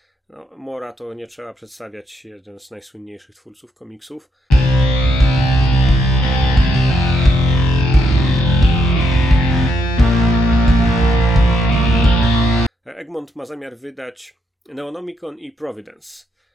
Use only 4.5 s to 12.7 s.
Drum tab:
T2 |------------o---|------------o---|------------o---|
FT |o--o-oo-o--o----|o--o-oo-o--o----|o--o-oo-o--o----|
BD |o---o---o---o---|o---o---o---o---|o---o---o---o---|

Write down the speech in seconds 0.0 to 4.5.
No, Mora to nie trzeba przedstawiać, jeden z najsłynniejszych twórców komiksów.